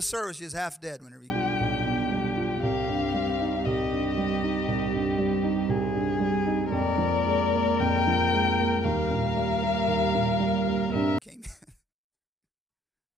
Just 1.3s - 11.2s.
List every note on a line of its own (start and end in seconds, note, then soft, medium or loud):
1.30 1.61 B1 soft
1.30 1.86 B2 soft
1.30 2.58 F3 soft
1.30 2.11 G3 soft
1.30 2.58 D4 soft
1.30 1.35 F4 soft
1.30 2.58 G4 soft
1.30 2.62 G5 medium
1.35 1.75 F4 soft
1.61 2.59 B1 soft
1.86 2.26 B2 soft
2.11 2.52 G3 soft
2.37 2.62 F4 soft
2.62 3.64 C2 medium
2.62 3.63 G3 soft
2.62 3.63 C4 soft
2.62 3.64 G4 soft
2.62 3.67 F5 medium
2.88 3.30 G2 soft
3.14 3.55 G3 soft
3.41 3.81 D#4 soft
3.64 4.66 C2 soft
3.64 6.68 G3 medium
3.64 6.74 C4 soft
3.64 5.71 G4 medium
3.64 5.69 D#5 medium
3.92 4.32 G2 soft
4.18 4.57 G3 soft
4.43 4.83 D#4 soft
4.68 5.67 C2 soft
4.93 5.34 G2 soft
5.18 5.59 G3 soft
5.43 5.84 D#4 soft
5.69 6.69 C2 soft
5.69 6.71 G#4 medium
5.94 6.35 G2 soft
6.20 6.61 G3 soft
6.46 6.72 D#4 soft
6.72 7.79 F2 medium
6.72 8.80 G#3 medium
6.72 8.82 A#3 medium
6.72 8.80 A#4 medium
6.72 7.81 D5 medium
6.98 7.43 F3 soft
7.26 7.70 G#3 soft
7.54 7.97 A#3 soft
7.80 8.81 F2 soft
7.80 8.85 G5 medium
8.07 8.48 F3 soft
8.33 8.74 G#3 soft
8.60 8.85 A#3 soft
8.83 9.86 D#2 medium
8.83 10.90 G3 medium
8.83 10.89 A#3 medium
8.83 10.90 A#4 medium
8.83 10.92 F5 medium
9.11 9.52 A#2 soft
9.37 9.78 G3 soft
9.63 10.05 A#3 soft
9.88 10.90 D#2 soft
10.15 10.57 A#2 soft
10.40 10.83 G3 soft
10.67 10.94 A#3 soft
10.92 11.18 G2 medium
10.92 11.18 G3 medium
10.92 11.18 C4 soft
10.92 11.18 A#4 medium
10.92 11.18 E5 medium